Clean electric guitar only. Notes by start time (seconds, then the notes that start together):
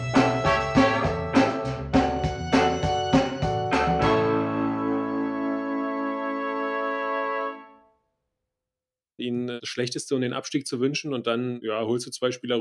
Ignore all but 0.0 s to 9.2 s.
0.14 G3 C#4 E4 A4
1.33 G3 C#4 E4 A4
2.52 A3 D4 F#4 A4
3.72 A3 D4 F#4 A4
3.99 A3 C#4 E4
4.04 A4